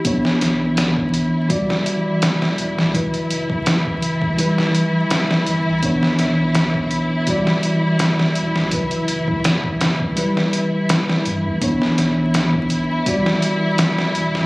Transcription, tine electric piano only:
X:1
M:4/4
L:1/8
Q:"Swing 16ths" 1/4=83
K:Bm
V:1 name="Tine electric piano"
[B,Dc]4 [G,Fd]4 | [F,EB]4 [G,EB]4 | [B,Dc]4 [G,Fd]4 | [F,EB]4 [G,EB]4 |
[B,Dc]4 [G,Fd]4 |]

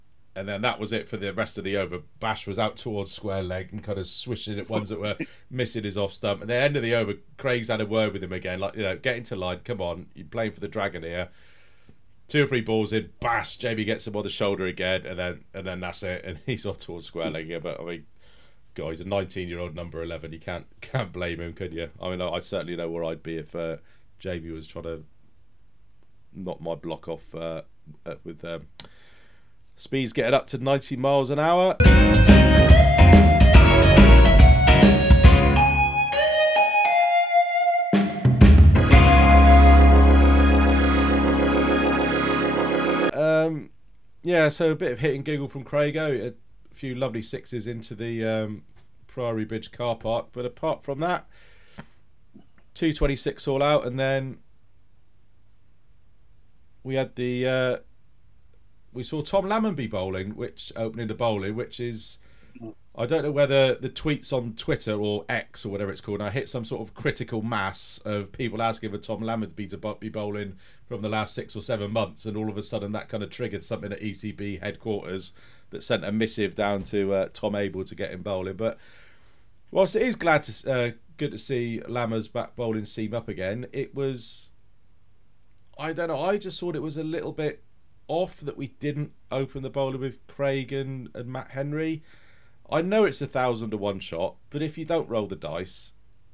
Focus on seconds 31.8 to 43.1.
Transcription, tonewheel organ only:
X:1
M:4/4
L:1/8
Q:"Swing" 1/4=133
K:Dbmix
V:1 name="Tonewheel organ"
z3 [G,B,=CEA] z4 | [G,B,D_FA]3 z4 z | z8 | z6 z [F,CDEA] |
[F,CDEA]8- | [F,CDEA]8 |]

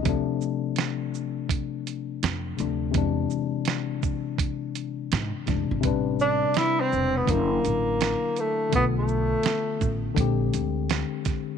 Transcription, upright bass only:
X:1
M:4/4
L:1/16
Q:"Swing 16ths" 1/4=83
K:Am
V:1 name="Upright bass" clef=bass
D,,2 z8 z2 F,,2 D,,2 | E,,2 z8 z2 ^G,, z F,,, ^G,,, | A,,,4 z2 E,,,2 ^F,,,2 A,,,3 z3 | B,,,4 z2 A,,,2 _B,,,2 D,,3 z3 |]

